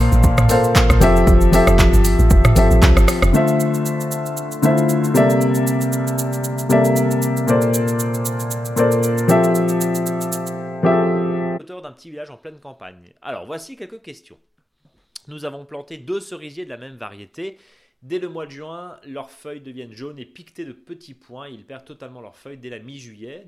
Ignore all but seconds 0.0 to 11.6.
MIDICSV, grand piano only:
0, 0, Header, 1, 2, 480
1, 0, Start_track
1, 0, Tempo, 517241
1, 1180, Time_signature, 4, 2, 24, 8
1, 10757, End_track
2, 0, Start_track
2, 0, Title_t, "Grand piano"
2, 0, Program_c, 0, 0
2, 0, Control_c, 0, 64, 127
2, 0, Note_on_c, 0, 46, 90
2, 0, Note_on_c, 0, 58, 83
2, 0, Note_on_c, 0, 69, 82
2, 0, Note_on_c, 0, 72, 86
2, 0, Note_on_c, 0, 74, 93
2, 0, Note_on_c, 0, 77, 98
2, 268, Note_off_c, 0, 46, 0
2, 271, Note_off_c, 0, 58, 0
2, 275, Note_off_c, 0, 69, 0
2, 279, Note_off_c, 0, 72, 0
2, 282, Note_off_c, 0, 77, 0
2, 450, Note_on_c, 0, 46, 78
2, 457, Note_on_c, 0, 58, 70
2, 465, Note_on_c, 0, 69, 73
2, 472, Note_on_c, 0, 72, 77
2, 479, Note_on_c, 0, 77, 88
2, 930, Note_on_c, 0, 53, 95
2, 935, Note_off_c, 0, 46, 0
2, 937, Note_on_c, 0, 60, 85
2, 938, Note_off_c, 0, 69, 0
2, 939, Note_off_c, 0, 58, 0
2, 945, Note_on_c, 0, 67, 84
2, 946, Note_off_c, 0, 72, 0
2, 950, Note_off_c, 0, 77, 0
2, 952, Note_on_c, 0, 69, 86
2, 954, Control_c, 0, 64, 0
2, 960, Note_off_c, 0, 74, 0
2, 960, Note_on_c, 0, 76, 105
2, 1138, Control_c, 0, 64, 127
2, 1329, Note_off_c, 0, 53, 0
2, 1333, Note_off_c, 0, 60, 0
2, 1336, Note_off_c, 0, 67, 0
2, 1340, Note_off_c, 0, 69, 0
2, 1344, Note_off_c, 0, 76, 0
2, 1410, Note_on_c, 0, 53, 90
2, 1417, Note_on_c, 0, 60, 79
2, 1425, Note_on_c, 0, 67, 79
2, 1432, Note_on_c, 0, 69, 84
2, 1440, Note_on_c, 0, 76, 101
2, 2188, Note_off_c, 0, 53, 0
2, 2192, Note_off_c, 0, 60, 0
2, 2195, Note_off_c, 0, 67, 0
2, 2199, Note_off_c, 0, 69, 0
2, 2203, Note_off_c, 0, 76, 0
2, 2370, Note_on_c, 0, 53, 75
2, 2377, Note_on_c, 0, 60, 70
2, 2385, Note_on_c, 0, 67, 72
2, 2392, Note_on_c, 0, 69, 72
2, 2400, Note_on_c, 0, 76, 88
2, 2961, Note_off_c, 0, 53, 0
2, 2965, Note_off_c, 0, 60, 0
2, 2968, Note_off_c, 0, 67, 0
2, 2972, Note_off_c, 0, 69, 0
2, 2976, Note_off_c, 0, 76, 0
2, 3090, Note_on_c, 0, 50, 80
2, 3097, Note_on_c, 0, 57, 71
2, 3104, Note_on_c, 0, 65, 73
2, 3112, Note_on_c, 0, 72, 67
2, 3113, Control_c, 0, 64, 0
2, 3119, Note_on_c, 0, 76, 86
2, 3258, Control_c, 0, 64, 127
2, 3868, Note_off_c, 0, 50, 0
2, 3872, Note_off_c, 0, 57, 0
2, 3875, Note_off_c, 0, 65, 0
2, 3879, Note_off_c, 0, 72, 0
2, 3883, Note_off_c, 0, 76, 0
2, 4290, Note_on_c, 0, 50, 83
2, 4297, Note_on_c, 0, 57, 71
2, 4305, Note_on_c, 0, 64, 58
2, 4312, Note_on_c, 0, 72, 73
2, 4319, Note_on_c, 0, 76, 85
2, 4362, Note_on_c, 0, 65, 72
2, 4366, Note_off_c, 0, 64, 0
2, 4770, Note_on_c, 0, 48, 86
2, 4775, Note_off_c, 0, 50, 0
2, 4775, Note_on_c, 0, 55, 75
2, 4779, Note_off_c, 0, 57, 0
2, 4781, Note_on_c, 0, 58, 77
2, 4785, Note_off_c, 0, 76, 0
2, 4786, Note_off_c, 0, 72, 0
2, 4787, Note_on_c, 0, 69, 75
2, 4792, Control_c, 0, 64, 0
2, 4793, Note_on_c, 0, 74, 78
2, 4799, Note_on_c, 0, 76, 95
2, 4811, Note_off_c, 0, 65, 0
2, 4984, Control_c, 0, 64, 127
2, 5548, Note_off_c, 0, 48, 0
2, 5551, Note_off_c, 0, 55, 0
2, 5554, Note_off_c, 0, 58, 0
2, 5557, Note_off_c, 0, 69, 0
2, 5560, Note_off_c, 0, 74, 0
2, 5563, Note_off_c, 0, 76, 0
2, 6210, Note_on_c, 0, 48, 80
2, 6215, Note_on_c, 0, 55, 71
2, 6221, Note_on_c, 0, 58, 76
2, 6227, Note_on_c, 0, 69, 76
2, 6233, Note_on_c, 0, 74, 74
2, 6239, Note_on_c, 0, 76, 88
2, 6801, Note_off_c, 0, 48, 0
2, 6803, Note_off_c, 0, 55, 0
2, 6806, Note_off_c, 0, 58, 0
2, 6809, Note_off_c, 0, 69, 0
2, 6812, Note_off_c, 0, 74, 0
2, 6815, Note_off_c, 0, 76, 0
2, 6930, Note_on_c, 0, 46, 78
2, 6937, Note_on_c, 0, 58, 73
2, 6945, Note_on_c, 0, 69, 68
2, 6950, Control_c, 0, 64, 0
2, 6952, Note_on_c, 0, 72, 75
2, 6959, Note_on_c, 0, 74, 87
2, 7092, Control_c, 0, 64, 127
2, 7708, Note_off_c, 0, 46, 0
2, 7712, Note_off_c, 0, 58, 0
2, 7715, Note_off_c, 0, 69, 0
2, 7719, Note_off_c, 0, 72, 0
2, 7723, Note_off_c, 0, 74, 0
2, 8130, Note_on_c, 0, 46, 81
2, 8137, Note_on_c, 0, 58, 71
2, 8144, Note_on_c, 0, 69, 73
2, 8152, Note_on_c, 0, 72, 75
2, 8159, Note_on_c, 0, 74, 88
2, 8610, Note_on_c, 0, 53, 89
2, 8615, Note_off_c, 0, 46, 0
2, 8618, Note_on_c, 0, 60, 79
2, 8619, Note_off_c, 0, 58, 0
2, 8619, Note_off_c, 0, 69, 0
2, 8625, Note_on_c, 0, 67, 79
2, 8626, Note_off_c, 0, 72, 0
2, 8630, Note_off_c, 0, 74, 0
2, 8632, Control_c, 0, 64, 0
2, 8633, Note_on_c, 0, 69, 81
2, 8640, Note_on_c, 0, 76, 91
2, 8769, Control_c, 0, 64, 127
2, 9388, Note_off_c, 0, 53, 0
2, 9392, Note_off_c, 0, 60, 0
2, 9396, Note_off_c, 0, 67, 0
2, 9399, Note_off_c, 0, 69, 0
2, 9403, Note_off_c, 0, 76, 0
2, 10050, Note_on_c, 0, 53, 79
2, 10057, Note_on_c, 0, 60, 69
2, 10064, Note_on_c, 0, 67, 76
2, 10072, Note_on_c, 0, 68, 56
2, 10079, Note_on_c, 0, 76, 89
2, 10129, Note_off_c, 0, 68, 0
2, 10129, Note_on_c, 0, 69, 73
2, 10641, Note_off_c, 0, 53, 0
2, 10644, Note_off_c, 0, 60, 0
2, 10648, Note_off_c, 0, 67, 0
2, 10655, Note_off_c, 0, 76, 0
2, 10680, Note_off_c, 0, 69, 0
2, 10757, End_track
0, 0, End_of_file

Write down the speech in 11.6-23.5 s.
hauteurs d'un petit village en pleine campagne. Alors, voici quelques questions. Nous avons planté deux cerisiers de la même variété Dès le mois de juin, leurs feuilles deviennent jaunes et piquetées de petits points. Ils perdent totalement leurs feuilles dès la mi-juillet.